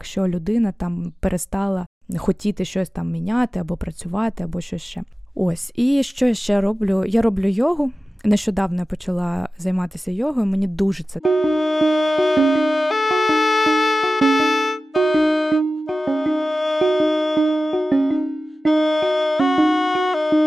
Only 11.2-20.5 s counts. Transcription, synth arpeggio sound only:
X:1
M:5/4
L:1/8
Q:1/4=162
K:Bmix
V:1 name="Synth arpeggio sound"
F D2 D2 F C D2 z | F D2 D2 F C D2 z | F D2 D2 F C D2 z | F D2 D2 F C D2 z |
D2 F2 C D2 F2 D |]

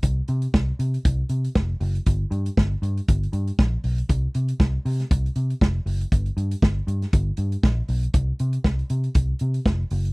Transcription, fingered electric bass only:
X:1
M:4/4
L:1/8
Q:"Swing 16ths" 1/4=118
K:Cdor
V:1 name="Fingered electric bass" clef=bass
C,, C, C,, C, C,, C, F,,, ^F,,, | G,,, G,, G,,, G,, G,,, G,, B,,, =B,,, | C,, C, C,, C, C,, C, F,,, ^F,,, | G,,, G,, G,,, G,, G,,, G,, B,,, =B,,, |
C,, C, C,, C, C,, C, F,,, ^F,,, |]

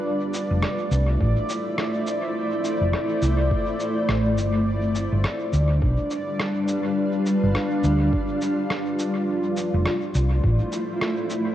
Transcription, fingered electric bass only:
X:1
M:4/4
L:1/16
Q:"Swing 16ths" 1/4=104
K:Flyd
V:1 name="Fingered electric bass" clef=bass
z3 F,,, z2 C,,2 A,,, z6 z | z3 F,,, z2 C,,2 z4 A,,,2 G,,,2- | G,,,3 G,,, z2 D,,2 B,,, z6 z | z3 G,,, z2 D,,2 z8 |
z3 F,,, z2 C,,2 A,,, z6 z |]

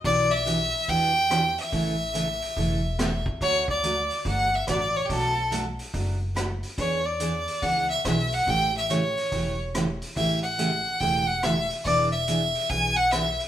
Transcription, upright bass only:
X:1
M:4/4
L:1/8
Q:"Swing" 1/4=142
K:Amix
V:1 name="Upright bass" clef=bass
B,,,4 E,,4 | A,,,4 E,,,4 | D,,4 G,,,2 A,,,2 | B,,,4 F,,,4 |
E,,4 C,,2 B,,,2 | A,,,4 E,,,4 | A,,,4 E,,,4 | E,,,4 B,,,4 |]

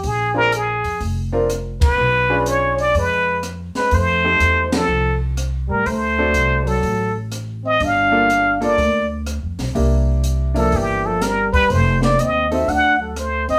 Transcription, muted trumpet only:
X:1
M:4/4
L:1/8
Q:"Swing" 1/4=123
K:Cdor
V:1 name="Muted trumpet"
_A B A2 z3 =B- | =B2 _d =d B2 z B | c3 A2 z2 B | c3 A2 z2 e |
f3 d2 z3 | z3 A G A B =B | c d e =e _g A c _e |]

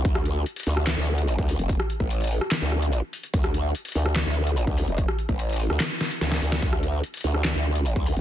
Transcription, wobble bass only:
X:1
M:4/4
L:1/16
Q:1/4=146
K:Dm
V:1 name="Wobble bass" clef=bass
D,,4 z2 D,,3 D,,4 D,,2 F,,,- | F,,, z2 A,,,4 z2 D,,4 z3 | D,,4 z2 D,,3 D,,4 D,,2 F,,,- | F,,, z2 A,,,4 D,, z4 D,,2 D,,2 |
D,,4 z2 D,,3 D,,4 D,,2 F,,, |]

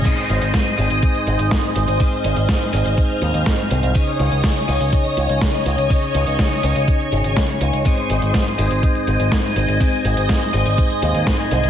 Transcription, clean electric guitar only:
X:1
M:4/4
L:1/8
Q:1/4=123
K:Ab
V:1 name="Clean electric guitar"
[A,,CEAe]3 [A,,CEAe]4- [A,,CEAe] | [A,,CEAe]3 [A,,CEAe]4- [A,,CEAe] | [D,DEAe]3 [D,DEAe]4- [D,DEAe] | [D,DEAe]3 [D,DEAe]4- [D,DEAe] |
[A,,CEAe]3 [A,,CEAe]4- [A,,CEAe] | [A,,CEAe]3 [A,,CEAe]4- [A,,CEAe] |]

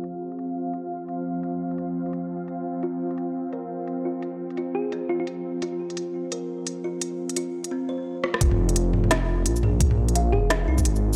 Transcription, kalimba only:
X:1
M:4/4
L:1/8
Q:"Swing 16ths" 1/4=172
K:Fm
V:1 name="Kalimba"
z8 | z8 | F4 B3 F | z2 F2 C F3 |
F4 B3 F | z2 F2 C c z F | F z3 F z2 A | z2 f z2 E3 |]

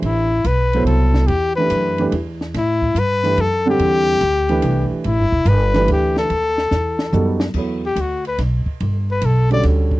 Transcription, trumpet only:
X:1
M:3/4
L:1/8
Q:"Swing" 1/4=144
K:Ador
V:1 name="Trumpet"
E2 B2 A2 | G B3 z2 | E2 B2 A G- | G4- G z |
E2 B2 G A- | A4- A z | [K:Edor] z G F B z2 | z B A d z2 |]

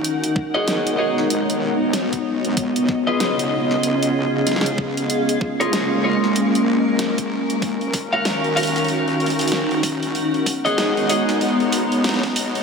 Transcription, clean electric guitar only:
X:1
M:4/4
L:1/16
Q:"Swing 16ths" 1/4=95
K:Cblyd
V:1 name="Clean electric guitar"
z3 [^F^Gd^d]3 [FG_d^d]2 z8 | z3 [FAce]2 z8 z3 | z3 [FABd]3 [FABd]2 z8 | z3 [GBdf]2 z [GBdf]2 z8 |
z3 [^F^Gd^d]3 [FG_d^d]2 z8 |]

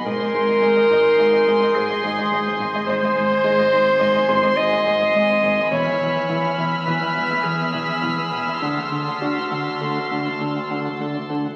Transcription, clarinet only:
X:1
M:5/4
L:1/8
Q:1/4=105
K:Abm
V:1 name="Clarinet"
B6 A4 | =c6 e4 | d3 z =B2 ^G4 | A2 ^F6 z2 |]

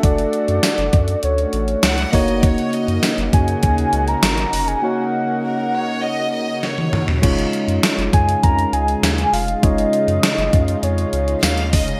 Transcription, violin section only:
X:1
M:4/4
L:1/16
Q:1/4=100
K:C#mix
V:1 name="Violin section"
z12 f2 d2 | c2 d3 z8 z3 | z4 A2 c2 d2 d2 c4 | z16 |
z12 e2 d2 |]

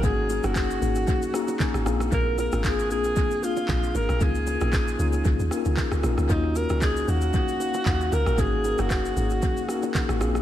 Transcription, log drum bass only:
X:1
M:4/4
L:1/16
Q:"Swing 16ths" 1/4=115
K:Abmix
V:1 name="Log drum bass" clef=bass
A,,,3 G,,,3 A,,,2 z4 z A,,, B,,,2 | B,,,3 A,,,3 B,,,2 z4 B,,,2 A,,, B,,, | D,,3 B,,,3 D,,2 D,, E,, z D,, z D,, B,,, D,, | E,,3 D,,3 E,,2 z4 E,,2 D,, B,,, |
A,,,3 G,,,3 A,,,2 z4 z A,,, B,,,2 |]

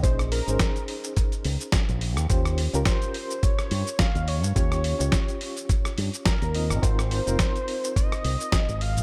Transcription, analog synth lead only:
X:1
M:4/4
L:1/8
Q:"Swing 16ths" 1/4=106
K:Ebmix
V:1 name="Analog synth lead"
c B2 z4 z | z2 c2 d2 f d | d4 z2 B2 | c4 e3 f |]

